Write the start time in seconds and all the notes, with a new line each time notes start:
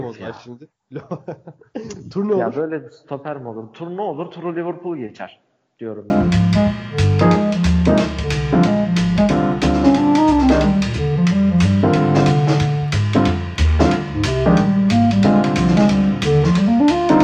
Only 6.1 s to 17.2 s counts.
Already playing: F2 G#3
6.20 F3, kick
6.32 G#2, hi-hat pedal, ride
6.53 G#3, kick, ride
6.66 A#2
6.87 D3
6.98 G2, hi-hat pedal, ride
7.19 F3 A#3 D#4 G#4, ride
7.31 F2 G#3, ride
7.52 F3, muted upright bass stroke, ride
7.63 D#2, hi-hat pedal, ride
7.85 C3 F3 G#3 A#3 D#4, ride
7.97 D2, snare, ride
8.18 D3, kick, ride
8.30 C2, hi-hat pedal, ride
8.52 D3 F3 G3 C4 F4
8.63 A#1 G#3, ride
8.86 F3
8.96 G#1, hi-hat pedal, ride
9.17 G#3, kick, ride
9.29 C2 D3 G3 C4 F4, ride
9.61 D2 D3 G3 C4 F4, hi-hat pedal, ride
9.73 snare
9.83 C#4, snare
9.94 A#1 D4, ride
10.15 D#4, ride
10.27 C2, hi-hat pedal
10.31 D4
10.38 C4, snare
10.49 D#3 G#3 D4 G4, snare, ride
10.61 D2 G3, ride
10.82 A#2, ride
10.93 D#2, hi-hat pedal
10.97 D3
11.17 F3
11.26 F2, ride
11.32 G3
11.50 F3
11.60 G2, hi-hat pedal, ride
11.65 G3
11.83 D3 D#3 G3 C4 F4
11.93 G#2, ride
11.98 D3
12.14 D3 G3 C4 F4, snare
12.26 C3, hi-hat pedal, ride
12.47 snare
12.60 A#2, ride
12.81 muted upright bass stroke
12.92 G#2, hi-hat pedal, ride
13.13 D3 G3 C4 F4, ride
13.25 F2, ride
13.58 D#2, hi-hat pedal, ride
13.79 D3 G3 C4 F4, snare
13.91 D2, ride
14.14 G#2
14.23 C2 C3, hi-hat pedal, ride
14.46 D#3 F3 G#3 D4 G4
14.57 A#1 G3, ride
14.89 G#1 A#3, hi-hat pedal, ride
15.11 G3, ride
15.22 A#1 D3 G3 G#3 C4 F4, ride
15.44 C3, ride
15.56 C2 F3, hi-hat pedal, ride
15.67 snare
15.77 G#3, snare, ride
15.88 D2 G3, ride
16.11 A#2
16.22 D#2 D3, hi-hat pedal, ride
16.44 F3, snare
16.55 F2 G3, ride
16.67 A#3
16.76 D4, muted upright bass stroke
16.88 D2 F4, hi-hat pedal, ride
17.09 D3 G3 C4 D#4 F4, ride
17.20 F2, ride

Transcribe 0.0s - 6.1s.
o zaman ya. şimdi. Turne Ya olur. böyle bir stoper mi olur? Turnu olur, turu Liverpool geçer diyorum